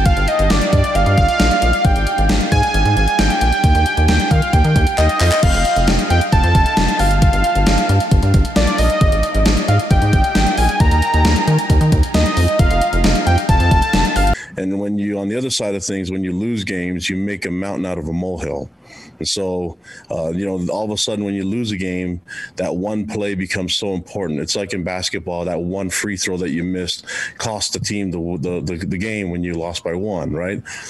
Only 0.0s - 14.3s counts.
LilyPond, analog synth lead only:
\new Staff \with { instrumentName = "Analog synth lead" } { \time 4/4 \key f \mixolydian \tempo 4 = 134 f''8 ees''8 d''8 d''8 f''8 f''4. | g''4 r8 aes''4 aes''8 g''8 g''8 | g''4 g''8 f''8 g''4 ees''4 | f''4 r8 g''8 a''4. f''8 |
f''2 r4 d''8 ees''8~ | ees''4 r8 f''8 g''4. aes''8 | bes''2 r4 ees''4 | f''4 r8 g''8 a''4. f''8 | }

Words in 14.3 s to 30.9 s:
And when you on the other side of things, when you lose games, you make a mountain out of a molehill. And so, uh, you know, all of a sudden when you lose a game, that one play becomes so important. It's like in basketball, that one free throw that you missed cost the team the, the, the, the game when you lost by one, right?